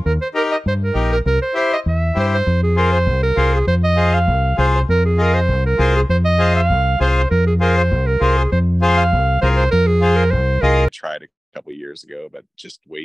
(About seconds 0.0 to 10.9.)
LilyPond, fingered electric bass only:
\new Staff \with { instrumentName = "Fingered electric bass" } { \clef bass \time 4/4 \key f \minor \tempo 4 = 198 ees,8 r4. g,4 bes,,4 | c,8 r4. e,4 g,4 | f,2 c,4 c,4 | f,2 c,4 c,4 |
f,2 c,4 c,4 | f,2 c,4 c,4 | f,2 c,4 c,4 | f,2 c,4 c,4 |
f,2 c,4 c,4 | }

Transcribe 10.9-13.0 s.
tried a couple years ago, but just way